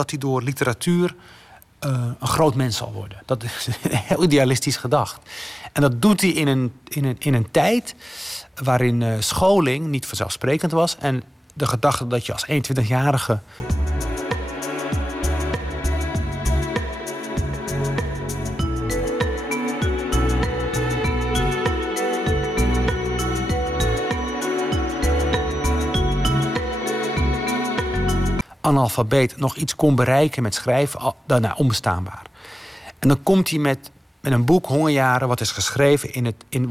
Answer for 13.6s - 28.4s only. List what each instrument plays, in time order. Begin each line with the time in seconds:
Already playing: string section F#4
13.69 upright bass D2, string section D3 C#4 E4, kick, cabasa
13.87 cabasa
14.00 upright bass A1, cabasa
14.17 cabasa
14.31 kick, cross-stick, cabasa
14.48 cabasa
14.63 cabasa
14.79 cabasa
14.92 kick, cabasa
15.10 cabasa
15.23 upright bass D2, cabasa
15.40 cabasa
15.53 kick, cross-stick, cabasa
15.71 cabasa
15.84 upright bass D2, cabasa
16.01 cabasa
16.14 upright bass F#1, string section C#3 A3, kick, cabasa
16.32 cabasa
16.45 upright bass C#2, cabasa
16.62 cabasa
16.76 kick, cross-stick, cabasa
16.93 cabasa
17.07 cabasa
17.23 cabasa
17.37 upright bass C#2, kick, cabasa
17.53 cross-stick, cabasa
17.68 upright bass F#1, cabasa
17.85 cabasa
17.98 kick, cross-stick, cabasa
18.15 cabasa
18.29 cabasa
18.45 cabasa
18.59 upright bass B1, string section D3 B3 C#4 A4, marimba E4, synth texture F#4 F#5, kick, cabasa
18.76 cabasa
18.90 upright bass F#1, marimba B4, cabasa
19.07 cabasa
19.20 marimba A4, kick, cross-stick, cabasa
19.38 cabasa
19.51 marimba B3, cabasa
19.68 cabasa
19.82 marimba F#4, kick, cabasa
19.99 cabasa
20.12 upright bass B1, marimba E4, cabasa
20.29 cabasa
20.43 marimba B4, kick, cross-stick, cabasa
20.60 cabasa
20.73 upright bass B1, marimba A4, cabasa
20.90 cabasa
21.04 upright bass B1, string section G3 F#4, marimba B3, kick, cabasa
21.21 cabasa
21.35 upright bass F#1, marimba F#4, cabasa
21.52 cabasa
21.65 marimba E4, kick, cross-stick, cabasa
21.83 cabasa
21.96 marimba B4, cabasa
22.13 cabasa
22.26 upright bass F#1, marimba A4, kick, cabasa
22.43 cross-stick, cabasa
22.57 upright bass B1, marimba B3, cabasa
22.75 cabasa
22.88 marimba F#4, kick, cross-stick, cabasa
23.05 cabasa
23.19 marimba E4, cabasa
23.35 cabasa
23.49 upright bass D2, string section D3 C#4 E4, marimba B4, kick, cabasa
23.66 cabasa
23.80 upright bass A1, marimba A4, cabasa
23.97 cabasa
24.11 marimba B3, kick, cross-stick, cabasa
24.28 cabasa
24.42 marimba F#4, cabasa
24.58 cabasa
24.72 marimba E4, kick, cabasa
24.89 cabasa
25.03 upright bass D2, marimba B4, cabasa
25.20 cabasa
25.33 marimba A4, kick, cross-stick, cabasa
25.51 cabasa
25.64 upright bass D2, marimba B3, cabasa
25.81 cabasa
25.94 upright bass F#1, string section C#3 A3 F#4, marimba F#4, kick, cabasa
26.12 cabasa
26.25 upright bass C#2, marimba E4, cabasa
26.42 cabasa
26.55 marimba B4, kick, cross-stick, cabasa
26.73 cabasa
26.86 marimba A4, cabasa
27.03 cabasa
27.17 upright bass C#2, marimba B3, kick, cabasa
27.33 cross-stick, cabasa
27.47 marimba B3, cabasa
27.65 cabasa
27.78 marimba F#4, kick, cross-stick, cabasa
27.94 upright bass F#1, marimba F#3, cabasa
28.08 marimba E4, cabasa
28.26 cabasa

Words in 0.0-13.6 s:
dat hij door literatuur uh, een groot mens zal worden. Dat is heel idealistisch gedacht. En dat doet hij in een, in een, in een tijd waarin uh, scholing niet vanzelfsprekend was. En de gedachte dat je als 21-jarige